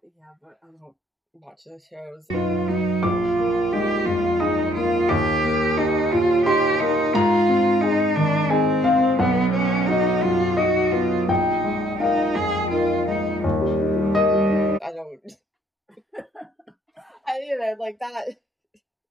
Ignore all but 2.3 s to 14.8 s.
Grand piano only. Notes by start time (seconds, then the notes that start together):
Already playing: B1 F#2 F#3 D#4 B4 B5
2.34 D#4 B4
2.69 F#3
3.03 A#1 D6
3.38 A#3
3.72 G#3 D#4
4.06 F2
4.40 D#4 G#4 D#6
4.76 A#3
5.09 D#2 D6
5.44 A#3
5.79 D#4 G4
6.13 A#2
6.46 D#4 G4 C6
6.80 A#3
7.14 G#2 A#5
7.49 C4
7.82 D#4 G#4
8.16 D#3
8.50 D#4 G#4 G#5
8.84 C4 F5
9.19 B1 F#5
9.53 B3
9.88 D#4 F#4
10.23 F#2
10.57 D#4 F#4 D#5
10.92 B3
11.28 A#1 G5
11.64 G#3
12.00 D#4 A#4 F5
12.36 F2
12.72 D#4 A#4
13.08 G#3
13.44 D#2
13.62 G3
13.80 D#4
13.97 G3
14.15 A#4 D#5
14.32 G3
14.50 D#4
14.67 D4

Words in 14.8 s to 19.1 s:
I don't. I you know like that.